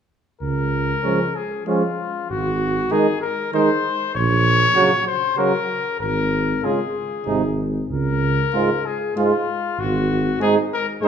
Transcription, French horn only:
1.04 G#3
1.67 G#3
2.91 G#3
3.53 G#3
4.76 F#3
5.38 F#3
6.65 G#3
7.27 G#3
8.54 G#3
9.16 G#3
10.40 G#3
11.02 G#3

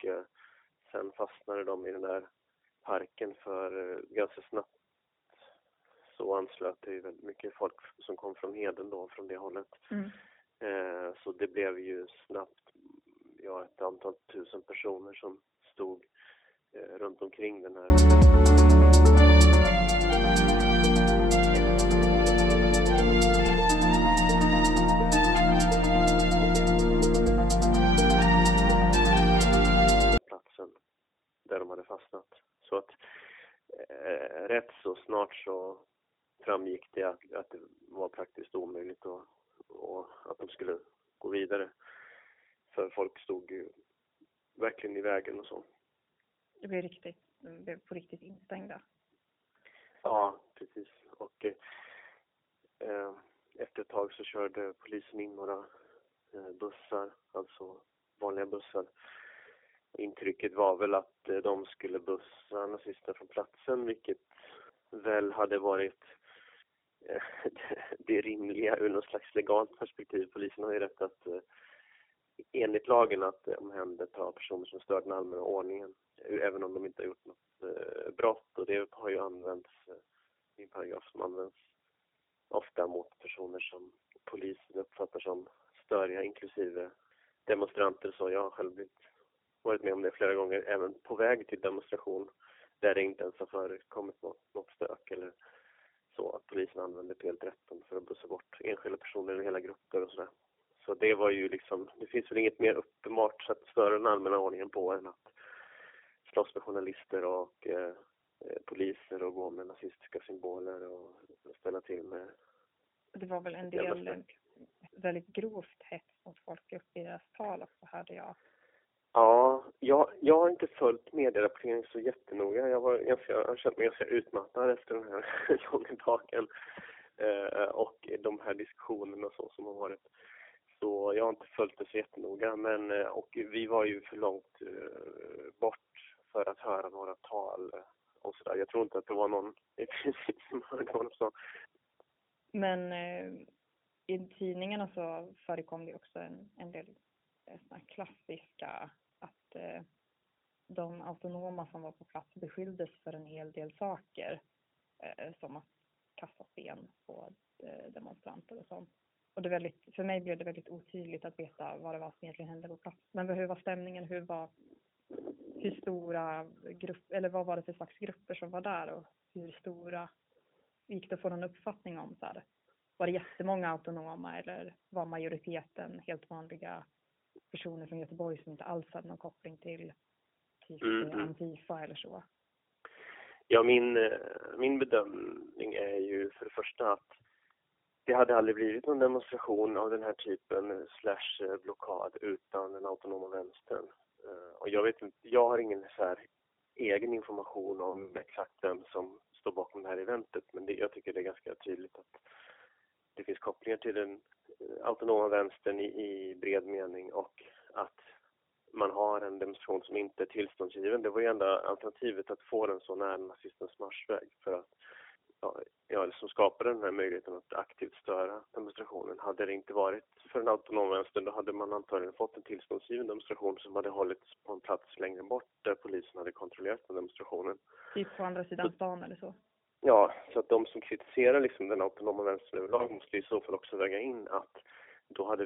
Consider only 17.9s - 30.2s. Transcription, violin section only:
19.17 D5
19.64 F5
20.11 G5
20.59 G5
21.31 F5
21.55 D5
21.79 D5
22.91 G5
22.98 F5
23.46 A5
23.93 A#5
24.41 A#5
25.12 A5
25.36 F5
25.53 G5
25.60 F5
27.74 G5
28.22 A#5
28.93 A5
29.17 G5
29.40 F5

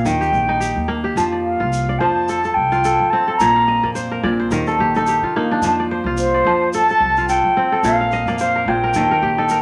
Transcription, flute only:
0.06 G5
1.45 F5
1.99 A5
2.54 G5
3.10 A5
3.37 A#5
6.17 C5
6.74 A5
7.29 G5
7.85 F5
8.39 F5
8.69 G5

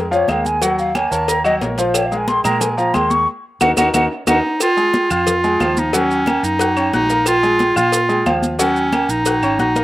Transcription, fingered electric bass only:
Already playing: F2
0.28 D#2
1.12 D#2
1.62 A#1
2.44 A#2
2.94 D#2
3.61 D#2
3.77 D#2
3.94 D#2
4.27 D#2
5.11 F2
5.61 D#2
6.43 F#2
6.93 A#1
7.76 A#2
8.26 D#2
9.09 A#1
9.42 G#1
9.59 A#1

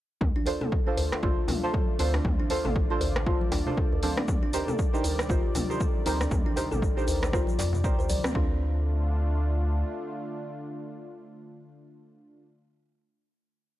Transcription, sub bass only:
0.21 D2
1.23 A1
1.99 D2
2.25 D2
2.65 A1
4.28 D2
5.30 A1
6.06 D2
6.31 D2
6.72 A1
7.59 F2
7.84 A1
8.09 D2
8.35 D2

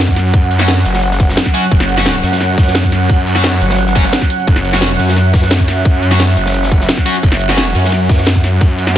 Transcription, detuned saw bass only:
Already playing: F#2
0.85 F#1
1.72 F#1
2.23 F#2
3.61 G1
4.47 F#1
4.99 F#2
6.37 F#1
7.23 F#1
7.75 F#2

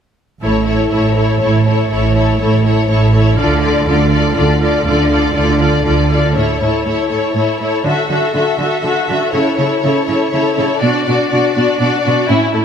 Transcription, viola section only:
0.42 E4
0.64 E4
0.92 E4
1.17 E4
1.42 E4
1.69 E4
1.92 E4
2.16 E4
2.41 E4
2.66 E4
2.91 E4
3.16 E4
3.39 F4
3.64 F4
3.88 F4
4.11 F4
4.36 F4
4.61 F4
4.86 F4
5.12 F4
5.35 F4
5.60 F4
5.86 F4
6.10 F4
6.35 E4
6.63 E4
6.89 E4
7.12 E4
7.38 E4
7.62 E4
7.86 F#4
8.10 F#4
8.34 F#4
8.60 F#4
8.87 F#4
9.11 F#4
9.33 E4
9.57 E4
9.83 E4
10.07 E4
10.32 E4
10.56 E4
10.81 D4
11.08 D4
11.32 D4
11.56 D4
11.80 D4
12.04 D4
12.29 E4
12.55 E4

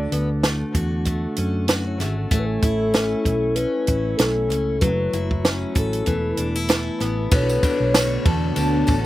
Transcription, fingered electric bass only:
0.12 D2
0.75 E2
1.38 F#2
2.00 G#1
2.32 A1
2.63 A1
3.26 B1
3.88 A1
4.20 B1
4.51 C#2
4.82 F#1
5.13 F#1
5.76 A1
6.08 E1
6.38 E1
7.01 A1
7.32 B1
7.80 B1
8.26 E2
8.57 D2
8.89 A1

